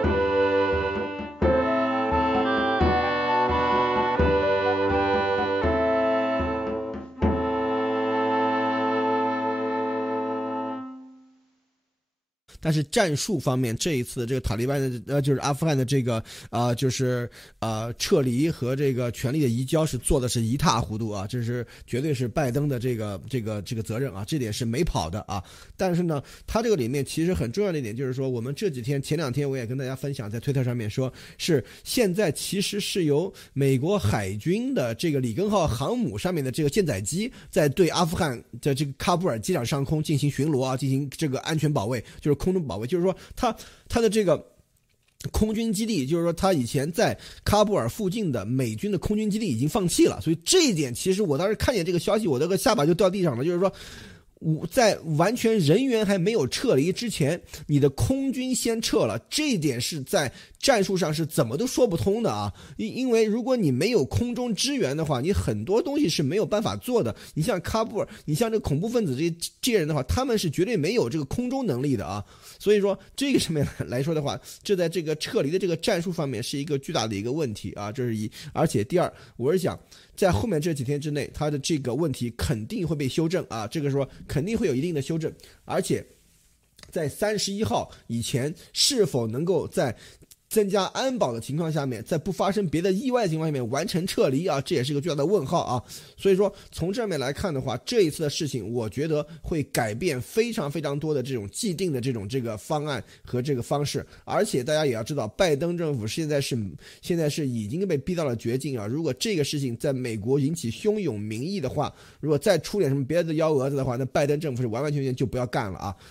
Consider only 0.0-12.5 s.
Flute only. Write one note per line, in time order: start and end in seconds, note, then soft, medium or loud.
0.04 0.72 B4 medium
1.43 1.64 C5 medium
1.65 1.88 E5 medium
1.89 2.13 G5 medium
2.12 2.34 A5 loud
2.34 2.40 F#5 medium
2.58 2.82 G5 loud
2.80 3.02 F#5 loud
3.03 3.09 G5 medium
3.26 3.49 A5 loud
3.50 3.95 B5 loud
3.96 4.18 A5 loud
4.18 4.44 B4 loud
4.43 4.65 D5 medium
4.65 4.71 F#5 loud
4.89 5.37 G5 loud
5.38 5.44 F#5 medium
5.63 6.38 E5 medium
7.21 10.73 A5 medium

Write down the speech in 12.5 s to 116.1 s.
但是战术方面，这一次这个塔利班的呃，就是阿富汗的这个啊，就是啊撤离和这个权力的移交是做的是一塌糊涂啊，这是绝对是拜登的这个这个这个责任啊，这点是没跑的啊。但是呢，他这个里面其实很重要的一点就是。说我们这几天前两天我也跟大家分享，在推特上面说，是现在其实是由美国海军的这个里根号航母上面的这个舰载机在对阿富汗的这个喀布尔机场上空进行巡逻啊，进行这个安全保卫，就是空中保卫。就是说，它它的这个空军基地，就是说，它以前在喀布尔附近的美军的空军基地已经放弃了。所以这一点，其实我当时看见这个消息，我这个下巴就掉地上了。就是说。在完全人员还没有撤离之前，你的空军先撤了，这一点是在战术上是怎么都说不通的啊！因因为如果你没有空中支援的话，你很多东西是没有办法做的。你像喀布尔，你像这恐怖分子这这些人的话，他们是绝对没有这个空中能力的啊！所以说这个上面来说的话，这在这个撤离的这个战术方面是一个巨大的一个问题啊！这是一，而且第二，我是想。在后面这几天之内，他的这个问题肯定会被修正啊，这个说肯定会有一定的修正，而且在三十一号以前是否能够在。增加安保的情况下面，在不发生别的意外情况下面完成撤离啊，这也是一个巨大的问号啊。所以说，从这面来看的话，这一次的事情，我觉得会改变非常非常多的这种既定的这种这个方案和这个方式。而且大家也要知道，拜登政府现在是现在是已经被逼到了绝境啊。如果这个事情在美国引起汹涌民意的话，如果再出点什么别的幺蛾子的话，那拜登政府是完完全全就不要干了啊。